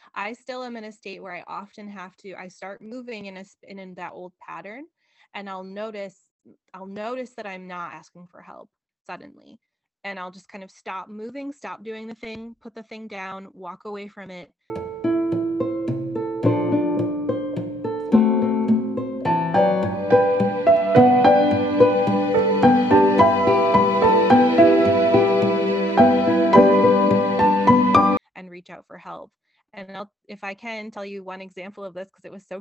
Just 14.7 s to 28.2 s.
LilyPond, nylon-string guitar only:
\new Staff \with { instrumentName = "Nylon-string guitar" } { \time 3/4 \key d \minor \tempo 4 = 107 << { r8 e'4 c''4 a'8 | <f d' a' c''>8 d'4 c''4 a'8 | <a c' fis' c''>8 c'4 c''4. | \key g \major r8 b'4. b8 d'8~ |
d'8 b'4. b8 d'8 | r8 g'4. b8 e'8 | r8 g'4. b8 e'8 | <g b d' b'>8 b'4. b8 d'8 | } \\ { f,4 f4 c4 | bes,4 f4 f4 | d4 a4 e8 fis8 | g,4 g4 d4 |
g,4 g4 d4 | g,4 g4 g,4 | g,4 g4 g,4 | g,4 g4 d4 | } >> }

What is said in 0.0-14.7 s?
I still am in a state where I often have to I start moving in a in, in that old pattern and I'll notice I'll notice that I'm not asking for help suddenly. And I'll just kind of stop moving, stop doing the thing, put the thing down, walk away from it